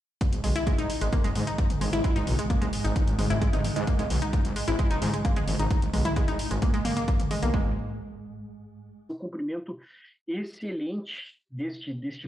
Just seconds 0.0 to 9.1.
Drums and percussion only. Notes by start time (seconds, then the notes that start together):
0.21 kick, closed hi-hat
0.33 closed hi-hat
0.44 open hi-hat, mid tom
0.56 closed hi-hat
0.67 kick, closed hi-hat
0.78 closed hi-hat
0.90 open hi-hat
1.01 closed hi-hat
1.13 kick, closed hi-hat
1.24 closed hi-hat
1.35 open hi-hat, mid tom
1.47 closed hi-hat
1.58 kick, closed hi-hat
1.70 closed hi-hat, mid tom
1.81 open hi-hat, mid tom
1.93 closed hi-hat
2.04 kick, closed hi-hat
2.16 closed hi-hat
2.27 open hi-hat, mid tom
2.39 closed hi-hat
2.50 kick, closed hi-hat
2.62 closed hi-hat
2.73 open hi-hat
2.85 closed hi-hat
2.96 kick, closed hi-hat
3.08 closed hi-hat
3.19 open hi-hat, mid tom
3.30 closed hi-hat
3.42 kick, closed hi-hat
3.53 closed hi-hat, mid tom
3.64 open hi-hat, mid tom
3.76 closed hi-hat
3.87 kick, closed hi-hat
3.99 closed hi-hat
4.10 open hi-hat, mid tom
4.22 closed hi-hat
4.33 kick, closed hi-hat
4.45 closed hi-hat
4.56 open hi-hat
4.68 closed hi-hat
4.79 kick, closed hi-hat
4.91 closed hi-hat
5.02 open hi-hat, mid tom
5.14 closed hi-hat
5.25 kick, closed hi-hat
5.36 closed hi-hat, mid tom
5.48 open hi-hat, mid tom
5.59 closed hi-hat
5.71 kick, closed hi-hat
5.82 closed hi-hat
5.94 open hi-hat, mid tom
6.05 closed hi-hat, mid tom
6.16 kick, closed hi-hat
6.28 closed hi-hat
6.39 open hi-hat
6.51 closed hi-hat
6.62 kick, closed hi-hat
6.74 closed hi-hat
6.85 open hi-hat, mid tom
6.97 closed hi-hat
7.08 kick, closed hi-hat
7.20 closed hi-hat, mid tom
7.31 open hi-hat, mid tom
7.43 closed hi-hat
7.54 kick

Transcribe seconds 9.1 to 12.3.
o cumprimento excelente deste, deste